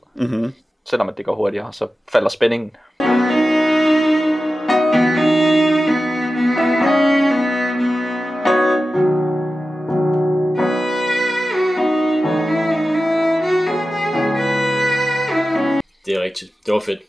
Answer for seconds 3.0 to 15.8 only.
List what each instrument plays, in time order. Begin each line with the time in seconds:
Already playing: grand piano B1 B2 B3 D#4 F#4 C#5 D#5
3.03 grand piano B1 B2 B3 D#4 F#4 A#4, cello B3
3.10 grand piano B4
3.29 cello D#4
4.68 grand piano B3 D#4 F#4 D#5
4.92 grand piano B1 B2 E3 B3 G4 G5, cello B3
5.16 cello D#4
5.87 cello B3
6.35 cello B3
6.56 grand piano B3 E4 G4 E5
6.80 grand piano B1 B2 B3 D#4 F#4 C#5, cello C#4
6.87 grand piano D#5
7.30 cello B3
7.77 cello B3
8.45 grand piano B3 D#4 F#4 C#5
8.93 grand piano B2 D#3 F#3
9.88 grand piano B2 D#3 F#3
10.58 grand piano B1 B2 B3 D#4 C#5, cello B4
11.54 cello F#4
11.76 grand piano B3 D#4 F#4, cello D#4
12.23 grand piano A1 A2 B3 A4 C#5, cello D#4
12.48 cello E4
12.71 cello D#4
12.94 cello E4
13.42 cello F#4
13.67 grand piano B3 A4 C#5, cello G#4
13.90 cello G#4
14.13 grand piano C#2 C#3 B3 E4 C#5
14.37 cello B4
15.31 cello E4
15.55 grand piano B3 E4 C#5, cello C#4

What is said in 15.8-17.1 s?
det er rigtigt. Det var fedt.